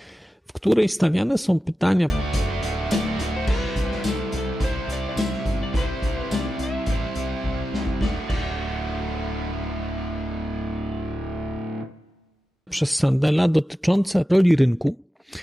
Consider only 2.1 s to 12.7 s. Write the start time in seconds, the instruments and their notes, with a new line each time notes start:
Already playing: picked electric bass D2, electric slide guitar D5
2.19 overdriven electric guitar A3 F#4
2.23 overdriven electric guitar D3
2.33 picked electric bass F#1, kick, closed hi-hat
2.48 overdriven electric guitar D3 A3 F#4
2.61 picked electric bass D1, overdriven electric guitar A2 D3 A3 F#4, closed hi-hat
2.89 picked electric bass D1, overdriven electric guitar D2 A2 D3 A3 F#4, electric slide guitar D5, snare, closed hi-hat, tambourine
3.05 overdriven electric guitar D3 A3 F#4
3.18 picked electric bass D1, overdriven electric guitar A2 D3 A3 F#4, closed hi-hat
3.33 overdriven electric guitar D3 A3 F#4, electric slide guitar C5
3.46 picked electric bass C2, overdriven electric guitar C3 G3 C4 E4 G4 C5, kick, crash
3.50 electric slide guitar B4
3.76 picked electric bass C2, kick, closed hi-hat
3.91 snare
4.04 picked electric bass C2, snare, closed hi-hat, tambourine
4.08 electric slide guitar A4
4.32 picked electric bass C2, closed hi-hat
4.38 electric slide guitar A4
4.59 picked electric bass C2, overdriven electric guitar C3 G3 C4 E4 G4 C5, kick, closed hi-hat
4.64 electric slide guitar C5
4.87 picked electric bass C2, closed hi-hat
4.93 electric slide guitar D5
5.09 electric slide guitar D5
5.16 picked electric bass C2, electric slide guitar E5, snare, closed hi-hat, tambourine
5.33 snare
5.46 picked electric bass G1, kick, closed hi-hat
5.63 electric slide guitar D5
5.73 picked electric bass C2, overdriven electric guitar C3 G3 C4 E4 G4 C5, kick, closed hi-hat
5.77 electric slide guitar C5
6.02 picked electric bass C2, kick, closed hi-hat
6.18 electric slide guitar B4
6.31 picked electric bass C2, electric slide guitar D5, snare, closed hi-hat, tambourine
6.59 picked electric bass C2, closed hi-hat
6.63 electric slide guitar E5
6.86 picked electric bass A1, overdriven electric guitar C3 G3 C4, kick, closed hi-hat
6.91 overdriven electric guitar E4 G4 C5
7.15 picked electric bass C2, closed hi-hat
7.44 picked electric bass C2, kick
7.73 picked electric bass C2, snare
7.87 kick
8.01 picked electric bass D1, overdriven electric guitar D2 A2 D3 A3, electric slide guitar D5, kick, snare
8.06 overdriven electric guitar F#4
8.29 picked electric bass D1, overdriven electric guitar D2 A2 D3 A3, electric slide guitar D5, kick, crash
8.33 overdriven electric guitar F#4